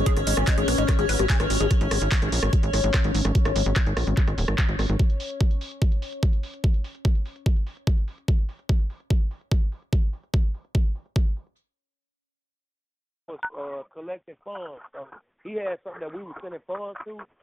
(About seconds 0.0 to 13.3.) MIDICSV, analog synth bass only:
0, 0, Header, 1, 2, 480
1, 0, Start_track
1, 0, Tempo, 410959
1, 74, Time_signature, 4, 2, 24, 8
1, 15511, End_track
2, 0, Start_track
2, 0, Title_t, "Analog synth bass"
2, 0, Program_c, 0, 38
2, 194, Note_on_c, 0, 32, 91
2, 279, Note_off_c, 0, 32, 0
2, 314, Note_on_c, 0, 32, 97
2, 399, Note_off_c, 0, 32, 0
2, 434, Note_on_c, 0, 32, 94
2, 519, Note_off_c, 0, 32, 0
2, 674, Note_on_c, 0, 32, 88
2, 759, Note_off_c, 0, 32, 0
2, 793, Note_on_c, 0, 34, 95
2, 879, Note_off_c, 0, 34, 0
2, 913, Note_on_c, 0, 32, 90
2, 999, Note_off_c, 0, 32, 0
2, 1154, Note_on_c, 0, 32, 89
2, 1239, Note_off_c, 0, 32, 0
2, 1273, Note_on_c, 0, 32, 100
2, 1359, Note_off_c, 0, 32, 0
2, 1394, Note_on_c, 0, 32, 94
2, 1479, Note_off_c, 0, 32, 0
2, 1634, Note_on_c, 0, 32, 93
2, 1719, Note_off_c, 0, 32, 0
2, 1754, Note_on_c, 0, 32, 99
2, 1839, Note_off_c, 0, 32, 0
2, 1874, Note_on_c, 0, 32, 97
2, 1959, Note_off_c, 0, 32, 0
2, 2114, Note_on_c, 0, 32, 88
2, 2199, Note_off_c, 0, 32, 0
2, 2234, Note_on_c, 0, 32, 98
2, 2319, Note_off_c, 0, 32, 0
2, 2354, Note_on_c, 0, 32, 90
2, 2439, Note_off_c, 0, 32, 0
2, 2594, Note_on_c, 0, 32, 89
2, 2679, Note_off_c, 0, 32, 0
2, 2714, Note_on_c, 0, 34, 99
2, 2799, Note_off_c, 0, 34, 0
2, 2834, Note_on_c, 0, 32, 92
2, 2919, Note_off_c, 0, 32, 0
2, 3074, Note_on_c, 0, 32, 84
2, 3159, Note_off_c, 0, 32, 0
2, 3194, Note_on_c, 0, 32, 95
2, 3279, Note_off_c, 0, 32, 0
2, 3314, Note_on_c, 0, 32, 95
2, 3399, Note_off_c, 0, 32, 0
2, 3554, Note_on_c, 0, 32, 89
2, 3639, Note_off_c, 0, 32, 0
2, 3674, Note_on_c, 0, 32, 106
2, 3759, Note_off_c, 0, 32, 0
2, 3794, Note_on_c, 0, 32, 101
2, 3879, Note_off_c, 0, 32, 0
2, 4034, Note_on_c, 0, 32, 92
2, 4119, Note_off_c, 0, 32, 0
2, 4154, Note_on_c, 0, 32, 97
2, 4239, Note_off_c, 0, 32, 0
2, 4274, Note_on_c, 0, 32, 91
2, 4359, Note_off_c, 0, 32, 0
2, 4514, Note_on_c, 0, 32, 88
2, 4599, Note_off_c, 0, 32, 0
2, 4634, Note_on_c, 0, 34, 100
2, 4719, Note_off_c, 0, 34, 0
2, 4754, Note_on_c, 0, 32, 91
2, 4839, Note_off_c, 0, 32, 0
2, 4994, Note_on_c, 0, 32, 88
2, 5079, Note_off_c, 0, 32, 0
2, 5114, Note_on_c, 0, 27, 101
2, 5199, Note_off_c, 0, 27, 0
2, 5234, Note_on_c, 0, 32, 93
2, 5319, Note_off_c, 0, 32, 0
2, 5474, Note_on_c, 0, 32, 90
2, 5559, Note_off_c, 0, 32, 0
2, 5594, Note_on_c, 0, 32, 101
2, 5679, Note_off_c, 0, 32, 0
2, 5714, Note_on_c, 0, 32, 94
2, 5799, Note_off_c, 0, 32, 0
2, 15511, End_track
0, 0, End_of_file